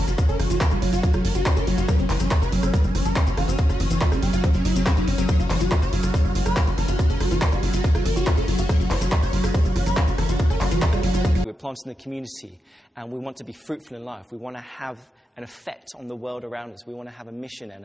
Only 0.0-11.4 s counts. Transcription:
Already playing: C#4
0.08 F#1 F#4, closed hi-hat, maracas
0.18 F#4, kick, closed hi-hat, maracas
0.29 F#1 C#4 A#4, maracas
0.40 F#1 E3 F#4, cross-stick, open hi-hat
0.50 F#1 E3 F#4, closed hi-hat, maracas
0.61 C#4 A#4, kick, clap, closed hi-hat, maracas
0.71 F#1 G3 F#4, cross-stick, maracas
0.82 F#1 F#3 F#4, open hi-hat
0.93 F#1 F#3 F#4, closed hi-hat, maracas
1.03 F#3 F#4, kick, closed hi-hat, maracas
1.13 F#1 F#3 F#4, cross-stick, maracas
1.25 F#1 E3 A#4, open hi-hat
1.35 F#1 F#4, closed hi-hat, maracas
1.46 C#4 F#4, kick, cross-stick, clap, closed hi-hat, maracas
1.57 F#1 C#4 A#4, maracas
1.67 F#1 F#3 F#4, open hi-hat
1.78 F#1 F#4, closed hi-hat, maracas
1.88 F#3 B4, kick, cross-stick, closed hi-hat, maracas
1.99 F#1 F#3 C#4, maracas
2.10 F#1 E3 B4, clap, open hi-hat
2.20 F#1 F#3 C#4, cross-stick, closed hi-hat, maracas
2.31 F#4, kick, clap, closed hi-hat, maracas
2.42 F#1 F#4 B4, maracas
2.52 F#1 F#3 C#4, open hi-hat
2.63 F#1 F#3 C#4, cross-stick, maracas
2.74 G3 B4, kick, closed hi-hat, maracas
2.84 F#1 F#3 C#4, maracas
2.95 F#1 E3 C#4, cross-stick, open hi-hat
3.05 F#1 F#3 A#4, closed hi-hat, maracas
3.16 C#4, kick, clap, closed hi-hat, maracas
3.27 F#1 C#4 F#4, maracas
3.37 F#1 E3 F#4, cross-stick, open hi-hat
3.48 F#1 C#4 F#4, closed hi-hat, maracas
3.58 C#4 F#4, kick, closed hi-hat, maracas
3.69 F#1 C#4 F#4, cross-stick, maracas
3.80 F#1 E3 C#4, open hi-hat
3.90 F#1 E3 C#4, closed hi-hat, maracas
4.01 C#4 F#4, kick, clap, closed hi-hat, maracas
4.12 F#1 G3 C#4, cross-stick, maracas
4.22 F#1 F#3 C#4, open hi-hat
4.33 F#1 F#3 F#4, closed hi-hat, maracas
4.44 F#3 C#4, kick, cross-stick, closed hi-hat, maracas
4.54 F#1 F#3 C#4, maracas
4.65 F#1 F#3 E4, open hi-hat
4.76 F#1 F#3 C#4, closed hi-hat, maracas
4.86 C#4 F#4, kick, cross-stick, clap, closed hi-hat, maracas
4.97 F#1 F#3 E4, maracas
5.08 F#1 C#4, open hi-hat
5.18 F#1 F#3 C#4, cross-stick, closed hi-hat, maracas
5.29 F#3 C#5, kick, cross-stick, closed hi-hat, maracas
5.39 F#1 F#3 F#4, maracas
5.50 F#1 E3 C#5, clap, open hi-hat
5.60 F#1 F#3 F#4, closed hi-hat, maracas
5.71 F#4, kick, cross-stick, clap, closed hi-hat, maracas
5.82 F#1 F#4 C#5, maracas
5.93 F#1 F#3 F#4, open hi-hat
6.03 F#1 F#3 F#4, cross-stick, closed hi-hat, maracas
6.14 G3 C#5, kick, closed hi-hat, maracas
6.25 F#1 F#3 F#4, maracas
6.35 F#1 E3 F#4, open hi-hat
6.46 F#1 F#3 B4, cross-stick, closed hi-hat, maracas
6.57 C#4 F#4, kick, clap, closed hi-hat, maracas
6.67 F#1 F#4, maracas
6.78 F#1 E3 A#4, cross-stick, open hi-hat
6.88 F#1 F#4, closed hi-hat, maracas
6.99 F#4, kick, closed hi-hat, maracas
7.10 F#1 C#4 A#4, maracas
7.20 F#1 F#3 F#4, cross-stick, open hi-hat
7.31 F#1 E3 F#4, closed hi-hat, maracas
7.42 C#4 A#4, kick, clap, closed hi-hat, maracas
7.52 F#1 G3 F#4, cross-stick, maracas
7.63 F#1 F#3 F#4, open hi-hat
7.73 F#1 F#3 F#4, closed hi-hat, maracas
7.84 F#3 F#4, kick, closed hi-hat, maracas
7.95 F#1 F#3 F#4, cross-stick, maracas
8.05 F#1 E3 A#4, open hi-hat
8.16 F#1 F#4, closed hi-hat, maracas
8.26 C#4 F#4, kick, cross-stick, clap, closed hi-hat, maracas
8.37 F#1 C#4 A#4, maracas
8.48 F#1 F#3 F#4, open hi-hat
8.58 F#1 F#4, closed hi-hat, maracas
8.69 F#3 C#5, kick, cross-stick, closed hi-hat, maracas
8.80 F#1 F#3 F#4, maracas
8.91 F#1 E3 C#5, clap, open hi-hat
9.01 F#1 F#3 F#4, cross-stick, closed hi-hat, maracas
9.12 F#4, kick, clap, closed hi-hat, maracas
9.23 F#1 F#4 C#5, maracas
9.33 F#1 F#3 F#4, open hi-hat
9.44 F#1 F#3 F#4, cross-stick, closed hi-hat, maracas
9.54 G3 C#5, kick, closed hi-hat, maracas
9.65 F#1 F#3 F#4, maracas
9.76 F#1 E3 F#4, cross-stick, open hi-hat
9.86 F#1 F#3 B4, closed hi-hat, maracas
9.97 C#4 F#4, kick, clap, closed hi-hat, maracas
10.08 F#1 F#4, maracas
10.18 F#1 E3 A#4, cross-stick, open hi-hat
10.29 F#1 F#4, closed hi-hat, maracas
10.39 F#4, kick, closed hi-hat, maracas
10.50 F#1 C#4 A#4, cross-stick, maracas
10.61 F#1 F#3 F#4, clap, open hi-hat
10.71 F#1 E3 F#4, closed hi-hat, maracas
10.82 C#4 A#4, kick, clap, closed hi-hat, maracas
10.93 F#1 G3 F#4, cross-stick, maracas
11.03 F#1 F#3 F#4, open hi-hat
11.14 F#1 F#3 F#4, closed hi-hat, maracas
11.25 F#3 F#4, kick, cross-stick, closed hi-hat, maracas
11.35 F#1 F#3 F#4, open hi-hat, maracas

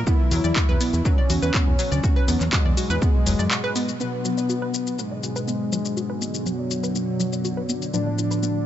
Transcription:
Already playing: B2 F#3
0.07 B3 E4, kick, shaker
0.31 E2 F#3, open hi-hat, shaker
0.44 E2 D5, shaker
0.56 F#4, kick, clap, shaker
0.69 E2 B4
0.81 B3, open hi-hat, shaker
0.93 E2, shaker
1.05 F#3 C#4, kick, shaker
1.18 D5
1.30 E2 F#4, open hi-hat, shaker
1.43 E2 B4, shaker
1.54 B3, kick, clap, shaker
1.67 E2
1.79 F#3, open hi-hat, shaker
1.92 D2 D5, shaker
2.04 F#4, kick, shaker
2.16 B4
2.28 E2 B3, open hi-hat, shaker
2.41 E2, clap, shaker
2.53 F#3 G#3, kick, clap, shaker
2.65 E2 D5
2.77 F#4, open hi-hat, shaker
2.90 E2 B4, shaker
3.02 B3, kick, shaker
3.26 E1 F#3, open hi-hat, shaker
3.39 F#2 D5, shaker
3.51 F#4, clap, shaker
3.64 B4
3.76 B3, open hi-hat, shaker
3.88 shaker
4.00 B2 D3 F#3 B3 D4 F#4 D5, shaker
4.25 F#3, shaker
4.38 D5, shaker
4.49 F#4, shaker
4.62 B4
4.74 B3, shaker
4.87 shaker
4.99 F#3 G#3, shaker
5.11 D5
5.23 F#4, shaker
5.36 B4, shaker
5.48 B3, shaker
5.72 F#3, shaker
5.85 D5, shaker
5.97 F#4, shaker
6.10 B4
6.22 B3, shaker
6.34 shaker
6.46 F#3, shaker
6.59 D5
6.71 F#4, shaker
6.83 B4, shaker
6.95 B3, shaker
7.20 F#3, shaker
7.33 D5, shaker
7.45 F#4, shaker
7.57 B4
7.69 B3, shaker
7.82 shaker
7.94 A2 F3 A3 D4 F4, shaker
8.06 D5
8.18 F4, shaker
8.31 B4, shaker
8.43 B3, shaker

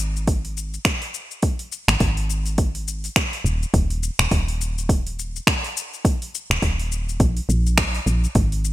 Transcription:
Already playing: G#1
0.16 shaker
0.27 kick, open hi-hat, shaker
0.45 open hi-hat
0.57 shaker
0.74 shaker
0.85 finger snap, kick, open hi-hat, shaker
1.02 open hi-hat
1.14 shaker
1.31 shaker
1.43 kick, open hi-hat, shaker
1.59 open hi-hat
1.72 shaker
1.88 G#1, finger snap, open hi-hat, shaker
2.00 G#1, kick, open hi-hat, shaker
2.17 open hi-hat
2.30 shaker
2.46 open hi-hat, shaker
2.58 kick, open hi-hat, shaker
2.75 open hi-hat
2.88 shaker
3.04 open hi-hat, shaker
3.16 finger snap, kick, open hi-hat, shaker
3.33 open hi-hat
3.44 D#1, shaker
3.63 shaker
3.74 D#1, kick, open hi-hat, shaker
3.90 open hi-hat
4.03 shaker
4.19 D#1, finger snap, shaker
4.31 D#1, kick, open hi-hat, shaker
4.48 open hi-hat
4.61 shaker
4.78 shaker
4.89 kick, open hi-hat, shaker
5.07 open hi-hat
5.19 shaker
5.36 shaker
5.47 finger snap, kick, open hi-hat, shaker
5.64 open hi-hat
5.77 shaker
5.94 shaker
6.05 kick, open hi-hat, shaker
6.22 open hi-hat
6.35 shaker
6.50 D#1, finger snap, shaker
6.62 D#1, kick, open hi-hat, shaker
6.79 open hi-hat
6.92 shaker
7.09 shaker
7.20 A#1, kick, open hi-hat, shaker
7.37 open hi-hat
7.49 A#1, shaker
7.67 shaker
7.78 finger snap, kick, open hi-hat, shaker
7.95 open hi-hat
8.06 A#1, shaker
8.24 shaker
8.35 G#1, kick, open hi-hat, shaker
8.52 open hi-hat
8.65 shaker

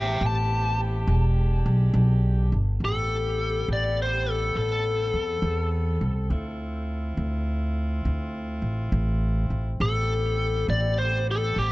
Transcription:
Already playing: A1 B3 C4 G4
0.00 E5 G5
0.21 A1
0.26 A5
1.07 E1 G#3 D4
1.66 B1
1.94 B1
2.52 G1
2.80 A1 B3 C4 G4
2.85 A4
3.68 A1
3.73 D5
4.02 C5
4.30 A4
4.55 A1 A4
5.13 E2
5.42 E2
6.01 C2
6.30 D2 E4 F4
7.17 D2
8.05 D2
8.62 A1
8.92 A1
9.50 A1
9.80 A1 B3 G4 A4
10.68 A1 D5
10.98 C5
11.31 A4
11.56 A1 G4

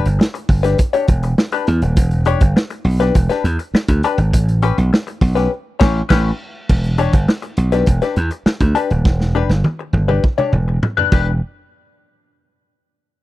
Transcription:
0.05 G1, closed hi-hat
0.19 muted hollow-body jazz guitar stroke, snare
0.34 muted hollow-body jazz guitar stroke, closed hi-hat
0.49 G1, kick, open hi-hat
0.63 D4 G4 B4, snare, closed hi-hat
0.78 muted hollow-body jazz guitar stroke, kick, closed hi-hat
0.93 D4 G4 C#5, closed hi-hat
1.07 E1, muted hollow-body jazz guitar stroke, kick, closed hi-hat
1.23 muted hollow-body jazz guitar stroke, closed hi-hat
1.38 muted hollow-body jazz guitar stroke, snare
1.52 D4 G4 B4, closed hi-hat
1.67 E2, muted hollow-body jazz guitar stroke, closed hi-hat
1.82 D#1, muted hollow-body jazz guitar stroke, closed hi-hat
1.97 E1, kick, closed hi-hat
2.11 closed hi-hat
2.25 D4 G4 C#5, closed hi-hat
2.40 G1, kick, closed hi-hat
2.56 muted hollow-body jazz guitar stroke, snare
2.70 muted hollow-body jazz guitar stroke, closed hi-hat
2.85 B1, open hi-hat
3.00 D4 G4 B4, snare, closed hi-hat
3.15 E1, muted hollow-body jazz guitar stroke, kick, closed hi-hat
3.29 D4 G4 B4, snare, closed hi-hat
3.44 E2, muted hollow-body jazz guitar stroke, closed hi-hat
3.59 muted hollow-body jazz guitar stroke, closed hi-hat
3.74 muted slap bass stroke, muted hollow-body jazz guitar stroke, snare
3.88 D2, muted hollow-body jazz guitar stroke, kick, closed hi-hat
4.03 D4 G4 B4, closed hi-hat
4.18 G#1, muted hollow-body jazz guitar stroke, closed hi-hat
4.33 A1, kick, closed hi-hat
4.48 closed hi-hat
4.62 C#4 G4 B4, closed hi-hat
4.78 B1, closed hi-hat
4.93 muted hollow-body jazz guitar stroke, snare
5.07 muted hollow-body jazz guitar stroke, closed hi-hat
5.21 B1, kick, open hi-hat
5.35 C#4 G4 B4, snare, closed hi-hat
5.80 A1 C#4 G4 C#5, kick, snare, crash
6.09 A1 C#4 G4 B4, kick, snare, crash
6.69 E1, kick, crash
6.84 closed hi-hat
6.98 D4 G4 C#5, closed hi-hat
7.13 G1, kick, closed hi-hat
7.28 muted hollow-body jazz guitar stroke, snare
7.42 muted hollow-body jazz guitar stroke, closed hi-hat
7.57 B1, closed hi-hat
7.72 D4 G4 B4, snare, closed hi-hat
7.86 E1, muted hollow-body jazz guitar stroke, kick, closed hi-hat
8.02 D4 G4 B4, snare, closed hi-hat
8.16 E2, muted hollow-body jazz guitar stroke, closed hi-hat
8.31 muted hollow-body jazz guitar stroke, closed hi-hat
8.46 muted slap bass stroke, muted hollow-body jazz guitar stroke, snare
8.60 D2, muted hollow-body jazz guitar stroke, kick, closed hi-hat
8.75 D4 G4 B4, closed hi-hat
8.90 D#1, muted hollow-body jazz guitar stroke, closed hi-hat
9.05 E1, kick, snare
9.21 snare
9.35 D4 G4 B4
9.49 G1, snare
9.64 muted hollow-body jazz guitar stroke, high tom
9.79 muted hollow-body jazz guitar stroke
9.93 G1, high tom
10.08 D4 G4 B4, mid tom
10.24 muted hollow-body jazz guitar stroke, kick
10.38 D4 G4 C#5, mid tom
10.53 E1, muted hollow-body jazz guitar stroke, mid tom
10.68 muted hollow-body jazz guitar stroke
10.83 muted hollow-body jazz guitar stroke, mid tom
10.97 D4 G4 B4, floor tom
11.12 E1 D4 G4 B4, kick, crash

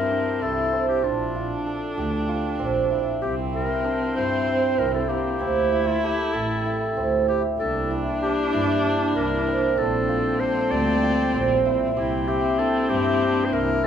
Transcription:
Already playing: C4 D4 E4 G4 A#4
0.11 D4
0.42 C2 E4 A4
0.73 C4
0.88 G4
1.03 A#1 D4 F4
1.35 F4
1.66 A4
1.97 D2 G4
2.29 F4
2.59 A#1 C4
2.90 E4
3.21 C2 C4 G4
3.53 E4 A#4
3.84 D4
4.16 G2 E4 C5
4.47 C4
4.78 C2 E4 A#4
4.94 A4
5.09 A#3 G4
5.39 D2 C4 E4
5.72 E4
5.86 F4
6.03 G4 A4
6.33 A1 G4 A4
6.66 E4
6.97 D2 C4
7.28 E4 G4
7.58 C2 C3 A#3 D4 E4 G4 A4
7.91 E4
8.22 D4 G4
8.53 G2 E4
8.84 D4
9.15 C2 E4 A#4
9.47 C4
9.77 A#1 F3 G3 A#3 C4 D4 A4
10.09 F4
10.40 A4 C5
10.71 D2 G4 D5
11.03 F4
11.33 A#1 C4
11.65 E4
11.95 C2 C3 A#3 C4 E4 G4
12.27 E4 G4
12.59 D4 A4
12.89 G2 E4 G4
13.21 D4
13.45 C5
13.52 C2 E4 A#4
13.83 C4

